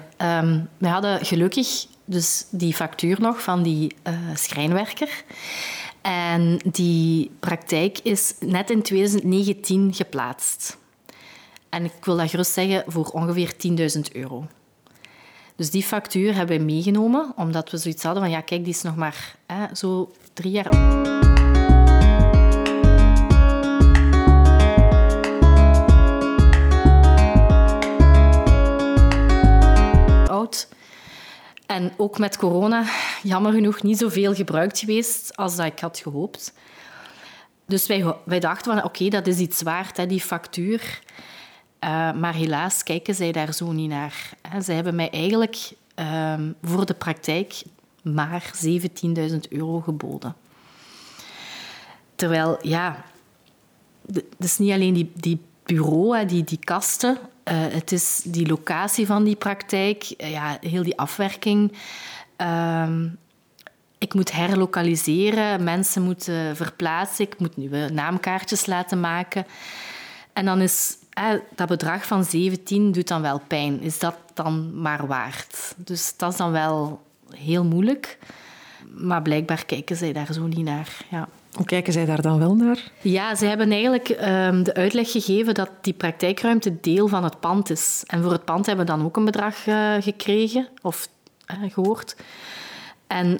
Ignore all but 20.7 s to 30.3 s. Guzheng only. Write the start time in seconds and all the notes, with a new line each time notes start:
Already playing: G#3 D#4 F#4 G#4
20.72 C#4
21.05 C#4
21.22 G#4
21.55 F#4
21.87 D#4
22.01 G#3
22.34 C#4
22.84 D#4
22.98 G#3
23.30 C#4
23.63 C#4
23.81 G#4
24.13 F#4
24.45 D#4
24.60 G#3
24.92 C#4
25.42 E4
25.57 G#3
25.89 C#4
26.21 C#4
26.39 G#4
26.71 F#4
27.03 D#4
27.17 G#3
27.50 C#4
28.00 E4
28.14 G#3
28.47 C#4
28.79 C#4
28.97 G#4
29.29 F#4
29.62 D#4
29.76 G#3
30.08 C#4